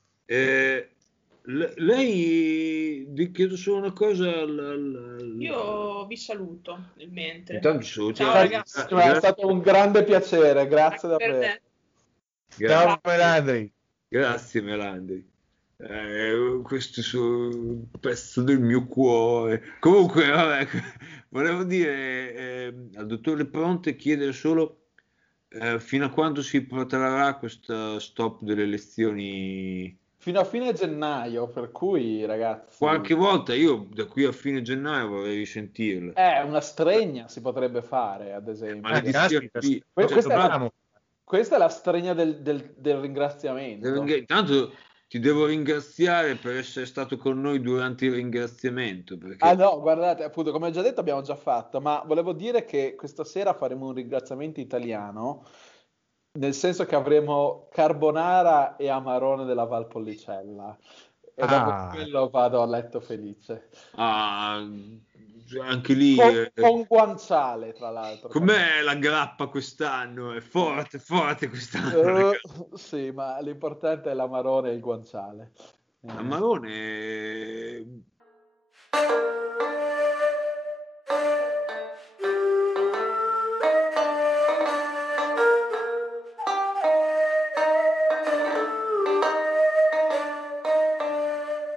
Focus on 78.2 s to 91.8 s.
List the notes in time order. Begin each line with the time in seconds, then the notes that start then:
78.93 D4 D5
79.09 A#3 A#4
79.60 D4 D5
81.08 D4 D5
81.46 A#3
81.69 A3
82.20 G3 G4
82.76 G3
82.94 A3 A4
83.61 D#4 D#5
83.91 D#5
83.96 D4 D5
84.48 D#4
84.61 D#4
84.66 D4 D5
85.18 D4
85.36 A#3 A#4
85.70 A#3 A#4
86.38 A5
86.43 G5
86.47 G4
86.75 G5
86.82 D#4 D#5
87.53 D#4 D#5
88.10 D#4
88.23 D4 D5
88.34 D5 D#5
88.41 A4 A#4
88.46 D#4 G4
88.50 A#3 D4
88.55 A3 A4
88.99 G4
89.06 D4
89.22 D#4 D#5
89.92 D#4
90.10 D4 D5
90.65 D#4 D#5
90.99 D4 D5